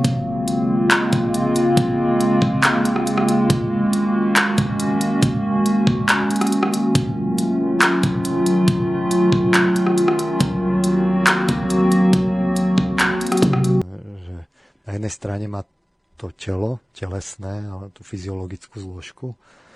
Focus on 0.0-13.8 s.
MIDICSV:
0, 0, Header, 1, 4, 480
1, 0, Start_track
1, 0, Key_signature, -5, "minor"
1, 0, Tempo, 431655
1, 51, Time_signature, 4, 2, 24, 8
1, 15363, End_track
2, 0, Start_track
2, 0, Title_t, "Ambient pad"
2, 0, Program_c, 0, 92
2, 52, Note_on_c, 0, 49, 79
2, 52, Note_on_c, 0, 58, 73
2, 52, Note_on_c, 0, 60, 74
2, 52, Note_on_c, 0, 65, 86
2, 53, Note_on_c, 0, 56, 73
2, 3853, Note_off_c, 0, 49, 0
2, 3853, Note_off_c, 0, 58, 0
2, 3853, Note_off_c, 0, 60, 0
2, 3853, Note_off_c, 0, 65, 0
2, 3890, Note_on_c, 0, 51, 76
2, 3891, Note_on_c, 0, 58, 69
2, 3891, Note_on_c, 0, 61, 72
2, 3891, Note_on_c, 0, 66, 85
2, 7687, Note_off_c, 0, 56, 0
2, 7692, Note_off_c, 0, 58, 0
2, 7692, Note_off_c, 0, 66, 0
2, 7732, Note_on_c, 0, 54, 75
2, 7733, Note_on_c, 0, 57, 71
2, 7733, Note_on_c, 0, 65, 90
2, 11526, Note_off_c, 0, 61, 0
2, 11533, Note_off_c, 0, 54, 0
2, 11533, Note_off_c, 0, 57, 0
2, 11533, Note_off_c, 0, 65, 0
2, 11571, Note_on_c, 0, 60, 70
2, 11571, Note_on_c, 0, 66, 87
2, 11572, Note_on_c, 0, 54, 75
2, 11572, Note_on_c, 0, 58, 71
2, 15363, Note_off_c, 0, 51, 0
2, 15363, Note_off_c, 0, 54, 0
2, 15363, Note_off_c, 0, 58, 0
2, 15363, Note_off_c, 0, 60, 0
2, 15363, Note_off_c, 0, 66, 0
2, 15363, End_track
3, 0, Start_track
3, 0, Title_t, "808-style bass"
3, 0, Program_c, 1, 38
3, 50, Note_on_c, 1, 34, 111
3, 1206, Note_off_c, 1, 34, 0
3, 1254, Note_on_c, 1, 34, 105
3, 1944, Note_off_c, 1, 34, 0
3, 1971, Note_on_c, 1, 34, 114
3, 2662, Note_off_c, 1, 34, 0
3, 2690, Note_on_c, 1, 34, 110
3, 3846, Note_off_c, 1, 34, 0
3, 3891, Note_on_c, 1, 32, 116
3, 5047, Note_off_c, 1, 32, 0
3, 5094, Note_on_c, 1, 32, 105
3, 5784, Note_off_c, 1, 32, 0
3, 5811, Note_on_c, 1, 32, 109
3, 6502, Note_off_c, 1, 32, 0
3, 6529, Note_on_c, 1, 32, 113
3, 6770, Note_off_c, 1, 32, 0
3, 7731, Note_on_c, 1, 29, 113
3, 8886, Note_off_c, 1, 29, 0
3, 8935, Note_on_c, 1, 29, 103
3, 9624, Note_off_c, 1, 29, 0
3, 9651, Note_on_c, 1, 29, 111
3, 10342, Note_off_c, 1, 29, 0
3, 10369, Note_on_c, 1, 29, 108
3, 11526, Note_off_c, 1, 29, 0
3, 11571, Note_on_c, 1, 36, 108
3, 12726, Note_off_c, 1, 36, 0
3, 12775, Note_on_c, 1, 36, 104
3, 13464, Note_off_c, 1, 36, 0
3, 13491, Note_on_c, 1, 36, 108
3, 14182, Note_off_c, 1, 36, 0
3, 14209, Note_on_c, 1, 36, 115
3, 14570, Note_on_c, 1, 34, 97
3, 14587, Note_off_c, 1, 36, 0
3, 14685, Note_off_c, 1, 34, 0
3, 14928, Note_on_c, 1, 48, 111
3, 15363, Note_off_c, 1, 48, 0
3, 15363, End_track
4, 0, Start_track
4, 0, Title_t, "Drums"
4, 50, Note_on_c, 9, 36, 121
4, 50, Note_on_c, 9, 42, 81
4, 161, Note_off_c, 9, 36, 0
4, 161, Note_off_c, 9, 42, 0
4, 530, Note_on_c, 9, 42, 80
4, 642, Note_off_c, 9, 42, 0
4, 1010, Note_on_c, 9, 42, 95
4, 1011, Note_on_c, 9, 39, 127
4, 1121, Note_off_c, 9, 42, 0
4, 1122, Note_off_c, 9, 39, 0
4, 1252, Note_on_c, 9, 42, 72
4, 1254, Note_on_c, 9, 36, 92
4, 1363, Note_off_c, 9, 42, 0
4, 1365, Note_off_c, 9, 36, 0
4, 1494, Note_on_c, 9, 42, 74
4, 1605, Note_off_c, 9, 42, 0
4, 1732, Note_on_c, 9, 42, 75
4, 1843, Note_off_c, 9, 42, 0
4, 1971, Note_on_c, 9, 36, 116
4, 1971, Note_on_c, 9, 42, 75
4, 2082, Note_off_c, 9, 36, 0
4, 2082, Note_off_c, 9, 42, 0
4, 2452, Note_on_c, 9, 42, 78
4, 2564, Note_off_c, 9, 42, 0
4, 2689, Note_on_c, 9, 36, 92
4, 2800, Note_off_c, 9, 36, 0
4, 2931, Note_on_c, 9, 39, 127
4, 2931, Note_on_c, 9, 42, 93
4, 3042, Note_off_c, 9, 42, 0
4, 3043, Note_off_c, 9, 39, 0
4, 3173, Note_on_c, 9, 42, 72
4, 3284, Note_off_c, 9, 42, 0
4, 3291, Note_on_c, 9, 37, 86
4, 3402, Note_off_c, 9, 37, 0
4, 3415, Note_on_c, 9, 42, 78
4, 3526, Note_off_c, 9, 42, 0
4, 3531, Note_on_c, 9, 37, 95
4, 3642, Note_off_c, 9, 37, 0
4, 3653, Note_on_c, 9, 42, 78
4, 3764, Note_off_c, 9, 42, 0
4, 3891, Note_on_c, 9, 36, 116
4, 3892, Note_on_c, 9, 42, 83
4, 4003, Note_off_c, 9, 36, 0
4, 4003, Note_off_c, 9, 42, 0
4, 4373, Note_on_c, 9, 42, 83
4, 4484, Note_off_c, 9, 42, 0
4, 4851, Note_on_c, 9, 39, 127
4, 4851, Note_on_c, 9, 42, 89
4, 4962, Note_off_c, 9, 39, 0
4, 4962, Note_off_c, 9, 42, 0
4, 5093, Note_on_c, 9, 42, 72
4, 5094, Note_on_c, 9, 36, 92
4, 5204, Note_off_c, 9, 42, 0
4, 5206, Note_off_c, 9, 36, 0
4, 5333, Note_on_c, 9, 42, 77
4, 5444, Note_off_c, 9, 42, 0
4, 5571, Note_on_c, 9, 42, 78
4, 5682, Note_off_c, 9, 42, 0
4, 5811, Note_on_c, 9, 36, 113
4, 5811, Note_on_c, 9, 42, 78
4, 5922, Note_off_c, 9, 36, 0
4, 5922, Note_off_c, 9, 42, 0
4, 6291, Note_on_c, 9, 42, 76
4, 6402, Note_off_c, 9, 42, 0
4, 6529, Note_on_c, 9, 36, 93
4, 6640, Note_off_c, 9, 36, 0
4, 6771, Note_on_c, 9, 39, 127
4, 6771, Note_on_c, 9, 42, 94
4, 6882, Note_off_c, 9, 39, 0
4, 6882, Note_off_c, 9, 42, 0
4, 7011, Note_on_c, 9, 42, 60
4, 7071, Note_off_c, 9, 42, 0
4, 7071, Note_on_c, 9, 42, 62
4, 7131, Note_off_c, 9, 42, 0
4, 7131, Note_on_c, 9, 37, 89
4, 7131, Note_on_c, 9, 42, 61
4, 7192, Note_off_c, 9, 42, 0
4, 7192, Note_on_c, 9, 42, 60
4, 7242, Note_off_c, 9, 37, 0
4, 7254, Note_off_c, 9, 42, 0
4, 7254, Note_on_c, 9, 42, 75
4, 7366, Note_off_c, 9, 42, 0
4, 7369, Note_on_c, 9, 37, 99
4, 7480, Note_off_c, 9, 37, 0
4, 7491, Note_on_c, 9, 42, 80
4, 7602, Note_off_c, 9, 42, 0
4, 7730, Note_on_c, 9, 42, 78
4, 7731, Note_on_c, 9, 36, 118
4, 7841, Note_off_c, 9, 42, 0
4, 7842, Note_off_c, 9, 36, 0
4, 8211, Note_on_c, 9, 42, 79
4, 8323, Note_off_c, 9, 42, 0
4, 8691, Note_on_c, 9, 42, 91
4, 8692, Note_on_c, 9, 39, 127
4, 8803, Note_off_c, 9, 39, 0
4, 8803, Note_off_c, 9, 42, 0
4, 8933, Note_on_c, 9, 42, 72
4, 8935, Note_on_c, 9, 36, 92
4, 9044, Note_off_c, 9, 42, 0
4, 9046, Note_off_c, 9, 36, 0
4, 9173, Note_on_c, 9, 42, 77
4, 9285, Note_off_c, 9, 42, 0
4, 9411, Note_on_c, 9, 42, 81
4, 9523, Note_off_c, 9, 42, 0
4, 9650, Note_on_c, 9, 42, 77
4, 9651, Note_on_c, 9, 36, 117
4, 9761, Note_off_c, 9, 42, 0
4, 9762, Note_off_c, 9, 36, 0
4, 10131, Note_on_c, 9, 42, 76
4, 10242, Note_off_c, 9, 42, 0
4, 10369, Note_on_c, 9, 36, 93
4, 10480, Note_off_c, 9, 36, 0
4, 10610, Note_on_c, 9, 42, 91
4, 10611, Note_on_c, 9, 39, 126
4, 10722, Note_off_c, 9, 39, 0
4, 10722, Note_off_c, 9, 42, 0
4, 10853, Note_on_c, 9, 42, 69
4, 10964, Note_off_c, 9, 42, 0
4, 10970, Note_on_c, 9, 37, 91
4, 11081, Note_off_c, 9, 37, 0
4, 11094, Note_on_c, 9, 42, 80
4, 11205, Note_off_c, 9, 42, 0
4, 11209, Note_on_c, 9, 37, 100
4, 11320, Note_off_c, 9, 37, 0
4, 11332, Note_on_c, 9, 42, 75
4, 11443, Note_off_c, 9, 42, 0
4, 11570, Note_on_c, 9, 42, 80
4, 11571, Note_on_c, 9, 36, 113
4, 11681, Note_off_c, 9, 42, 0
4, 11682, Note_off_c, 9, 36, 0
4, 12051, Note_on_c, 9, 42, 78
4, 12162, Note_off_c, 9, 42, 0
4, 12530, Note_on_c, 9, 42, 94
4, 12531, Note_on_c, 9, 39, 127
4, 12642, Note_off_c, 9, 39, 0
4, 12642, Note_off_c, 9, 42, 0
4, 12772, Note_on_c, 9, 42, 73
4, 12774, Note_on_c, 9, 36, 94
4, 12883, Note_off_c, 9, 42, 0
4, 12886, Note_off_c, 9, 36, 0
4, 13013, Note_on_c, 9, 42, 77
4, 13125, Note_off_c, 9, 42, 0
4, 13251, Note_on_c, 9, 42, 79
4, 13363, Note_off_c, 9, 42, 0
4, 13490, Note_on_c, 9, 42, 79
4, 13491, Note_on_c, 9, 36, 118
4, 13602, Note_off_c, 9, 36, 0
4, 13602, Note_off_c, 9, 42, 0
4, 13971, Note_on_c, 9, 42, 78
4, 14082, Note_off_c, 9, 42, 0
4, 14209, Note_on_c, 9, 36, 91
4, 14320, Note_off_c, 9, 36, 0
4, 14450, Note_on_c, 9, 42, 93
4, 14451, Note_on_c, 9, 39, 127
4, 14562, Note_off_c, 9, 39, 0
4, 14562, Note_off_c, 9, 42, 0
4, 14691, Note_on_c, 9, 42, 61
4, 14751, Note_off_c, 9, 42, 0
4, 14751, Note_on_c, 9, 42, 63
4, 14810, Note_off_c, 9, 42, 0
4, 14810, Note_on_c, 9, 37, 88
4, 14810, Note_on_c, 9, 42, 62
4, 14871, Note_off_c, 9, 42, 0
4, 14871, Note_on_c, 9, 42, 61
4, 14921, Note_off_c, 9, 37, 0
4, 14928, Note_on_c, 9, 36, 94
4, 14932, Note_off_c, 9, 42, 0
4, 14932, Note_on_c, 9, 42, 74
4, 15039, Note_off_c, 9, 36, 0
4, 15044, Note_off_c, 9, 42, 0
4, 15048, Note_on_c, 9, 37, 95
4, 15160, Note_off_c, 9, 37, 0
4, 15171, Note_on_c, 9, 42, 77
4, 15283, Note_off_c, 9, 42, 0
4, 15363, End_track
0, 0, End_of_file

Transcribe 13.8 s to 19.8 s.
Že na jednej strane má to telo, telesné, ale tú fyziologickú zložku.